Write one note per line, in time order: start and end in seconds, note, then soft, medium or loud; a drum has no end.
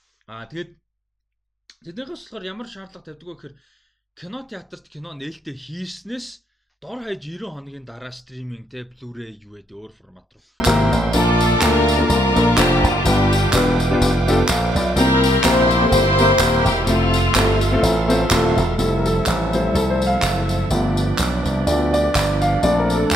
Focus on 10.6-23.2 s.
10.60 10.88 C3 medium
10.60 13.02 A#3 medium
10.60 11.12 E5 medium
10.60 11.12 G5 medium
10.60 11.12 C6 medium
10.65 10.88 G#1 loud
10.65 10.93 A#3 loud
10.65 10.93 C4 medium
10.65 10.93 E4 medium
10.65 10.94 G4 medium
10.65 10.94 A#4 loud
10.65 11.11 E5 medium
10.65 clap medium
10.65 tambourine loud
10.92 11.10 A1 medium
10.92 tambourine medium
11.13 11.54 A#1 loud
11.13 11.85 A#2 medium
11.13 11.41 A#3 medium
11.13 11.41 D4 medium
11.13 11.61 D4 medium
11.13 11.61 F4 medium
11.13 11.41 F4 medium
11.13 11.59 A4 loud
11.13 11.42 A4 medium
11.13 11.42 A#4 medium
11.13 14.93 F5 medium
11.13 13.03 A5 medium
11.13 13.03 D6 medium
11.13 tambourine medium
11.41 tambourine medium
11.61 12.02 D2 loud
11.61 11.82 A#3 medium
11.61 11.82 D4 medium
11.61 12.09 D4 medium
11.61 11.82 F4 medium
11.61 12.09 F4 medium
11.61 11.82 A4 medium
11.61 12.09 A#4 loud
11.61 11.83 A#4 medium
11.61 clap medium
11.61 tambourine loud
11.88 tambourine medium
11.98 12.16 A#3 medium
11.98 12.16 D4 medium
11.98 12.17 F4 medium
11.98 12.17 A4 medium
11.98 12.17 A#4 medium
12.09 12.32 C2 medium
12.09 13.01 D4 medium
12.09 12.84 F4 medium
12.09 12.54 A#4 loud
12.09 tambourine medium
12.35 12.54 A#1 medium
12.35 12.46 A#3 medium
12.35 12.47 D4 medium
12.35 12.47 F4 medium
12.35 12.47 A4 medium
12.35 12.48 A#4 medium
12.35 tambourine medium
12.57 12.80 F1 loud
12.57 12.84 A#3 medium
12.57 12.84 D4 medium
12.57 12.85 F4 medium
12.57 12.84 G4 loud
12.57 12.85 A4 medium
12.57 12.85 C5 medium
12.57 clap medium
12.57 tambourine medium
12.83 13.02 F#1 medium
12.83 13.06 F4 medium
12.83 tambourine medium
13.04 13.46 G1 loud
13.04 13.76 G2 medium
13.04 13.32 B3 medium
13.04 13.97 B3 medium
13.04 13.32 D4 medium
13.04 13.97 D4 medium
13.04 13.32 F4 medium
13.04 13.33 G4 medium
13.04 13.53 G4 medium
13.04 14.94 B4 medium
13.04 13.33 B4 medium
13.04 16.84 G5 medium
13.04 14.95 D6 medium
13.04 tambourine medium
13.33 tambourine medium
13.52 13.94 E1 loud
13.52 13.73 B3 medium
13.52 13.73 D4 medium
13.52 13.74 F4 medium
13.52 13.74 G4 medium
13.52 13.74 B4 medium
13.52 clap loud
13.52 tambourine loud
13.80 tambourine medium
13.90 14.08 B3 medium
13.90 14.08 D4 medium
13.90 14.09 F4 medium
13.90 14.09 G4 medium
13.90 14.09 B4 loud
14.01 14.41 F1 loud
14.01 tambourine medium
14.27 14.38 B3 loud
14.27 14.39 D4 medium
14.27 14.39 F4 medium
14.27 14.39 G4 medium
14.27 14.39 A4 loud
14.27 tambourine medium
14.49 14.71 A#1 loud
14.49 14.75 A4 medium
14.49 14.74 F5 medium
14.49 clap medium
14.49 tambourine loud
14.75 14.93 B1 loud
14.75 15.21 F4 medium
14.75 15.21 D5 medium
14.75 tambourine medium
14.96 15.37 C2 loud
14.96 15.67 C3 medium
14.96 15.24 A#3 medium
14.96 15.24 C4 medium
14.96 15.44 E4 medium
14.96 15.24 E4 medium
14.96 15.43 G4 medium
14.96 15.24 G4 medium
14.96 16.86 A#4 medium
14.96 15.41 A#4 loud
14.96 15.25 A#4 medium
14.96 18.75 E5 medium
14.96 18.75 C6 medium
14.96 tambourine medium
15.24 tambourine medium
15.44 15.85 A#1 medium
15.44 15.65 A#3 medium
15.44 15.65 C4 medium
15.44 15.65 E4 medium
15.44 15.92 E4 medium
15.44 15.91 G4 medium
15.44 15.65 G4 medium
15.44 15.65 A#4 medium
15.44 15.90 C5 loud
15.44 clap loud
15.44 tambourine loud
15.71 tambourine medium
15.80 15.99 A#3 medium
15.80 15.99 C4 medium
15.80 15.99 E4 medium
15.80 16.00 G4 medium
15.80 16.00 A4 medium
15.91 16.32 G1 loud
15.91 16.84 E4 medium
15.91 16.65 G4 medium
15.91 16.62 C5 loud
15.91 tambourine medium
16.18 16.29 A#3 medium
16.18 16.29 C4 medium
16.18 16.30 E4 medium
16.18 16.30 G4 medium
16.18 16.30 A#4 medium
16.18 tambourine medium
16.39 16.62 D#1 medium
16.39 16.67 A#3 medium
16.39 16.67 C4 medium
16.39 16.67 E4 medium
16.39 16.68 G4 medium
16.39 16.68 A#4 medium
16.39 clap loud
16.39 tambourine loud
16.65 16.84 E1 loud
16.65 16.88 G4 medium
16.65 tambourine medium
16.86 17.28 F1 loud
16.86 17.14 A3 medium
16.86 17.80 A3 medium
16.86 17.14 C4 medium
16.86 17.80 C4 medium
16.86 17.15 E4 medium
16.86 17.79 F4 loud
16.86 17.15 F4 medium
16.86 18.77 A4 medium
16.86 17.15 A4 medium
16.86 18.77 F5 medium
16.86 tambourine medium
17.14 tambourine medium
17.34 17.76 G1 medium
17.34 17.55 A3 medium
17.34 17.56 C4 medium
17.34 17.56 E4 medium
17.34 17.56 F4 medium
17.34 17.56 A4 medium
17.34 clap loud
17.34 tambourine loud
17.61 tambourine medium
17.71 17.90 A3 medium
17.71 17.90 C4 medium
17.71 17.91 E4 medium
17.71 17.91 F4 medium
17.71 17.91 A4 loud
17.83 18.24 A1 medium
17.83 tambourine medium
18.08 18.20 A3 medium
18.08 18.20 C4 medium
18.08 18.20 E4 medium
18.08 18.21 F4 medium
18.08 18.21 C5 loud
18.08 tambourine medium
18.30 18.54 D#1 loud
18.30 18.58 A3 loud
18.30 18.58 C4 medium
18.30 18.59 E4 medium
18.30 18.59 F4 medium
18.30 18.59 A4 loud
18.30 clap loud
18.30 tambourine loud
18.57 18.76 E1 loud
18.57 tambourine medium
18.78 19.20 F1 loud
18.78 22.59 F3 medium
18.78 23.15 F3 medium
18.78 19.52 G3 medium
18.78 19.52 A3 soft
18.78 20.69 A3 medium
18.78 20.69 C4 medium
18.78 19.53 E4 medium
18.78 20.69 E4 medium
18.78 20.69 A4 medium
18.78 18.97 A4 medium
18.78 20.69 E5 medium
18.78 tambourine medium
18.98 19.06 A#4 medium
19.06 19.55 A4 medium
19.06 tambourine medium
19.26 19.68 A1 medium
19.26 clap medium
19.26 tambourine medium
19.53 19.73 G3 soft
19.53 19.73 A3 soft
19.53 19.73 E4 medium
19.53 19.76 C5 medium
19.53 tambourine medium
19.74 20.16 C2 medium
19.74 19.80 A4 medium
19.74 tambourine medium
19.90 20.07 C5 medium
20.02 tambourine soft
20.07 20.30 F5 medium
20.22 20.63 F#1 medium
20.22 clap medium
20.22 tambourine medium
20.49 tambourine soft
20.70 21.12 G1 loud
20.70 22.61 G3 medium
20.70 21.04 A3 soft
20.70 21.04 B3 soft
20.70 22.61 B3 medium
20.70 22.62 B3 medium
20.70 23.15 D4 medium
20.70 21.05 F4 medium
20.70 22.61 G4 medium
20.70 23.15 D5 medium
20.70 tambourine medium
20.97 tambourine medium
21.19 21.42 B1 medium
21.19 clap medium
21.19 tambourine medium
21.45 21.64 C2 medium
21.45 tambourine medium
21.67 22.08 D2 medium
21.67 21.91 A3 soft
21.67 21.91 B3 soft
21.67 21.91 F4 medium
21.67 21.92 D5 medium
21.67 tambourine medium
21.93 22.43 D5 loud
21.93 tambourine medium
22.15 22.56 G1 medium
22.15 clap medium
22.15 tambourine medium
22.42 22.64 F5 medium
22.42 tambourine medium
22.63 23.04 A#1 loud
22.63 23.15 F3 medium
22.63 23.15 A3 medium
22.63 23.15 C4 soft
22.63 23.15 D4 medium
22.63 23.15 A4 medium
22.63 22.80 D5 medium
22.63 tambourine medium
22.79 22.96 A#4 medium
22.90 tambourine medium
22.95 23.15 A4 medium
23.11 23.15 D2 medium
23.11 clap medium
23.11 tambourine medium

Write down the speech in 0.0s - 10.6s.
Аа тэгээд тэднээс болохоор ямар шаардлага тавьдаг вэ гэхээр кино театрт кино нээлттэй хийснээс дор хаяж 90 хоногийн дараа стриминг те Blu-ray юу гэдэг өөр формат руу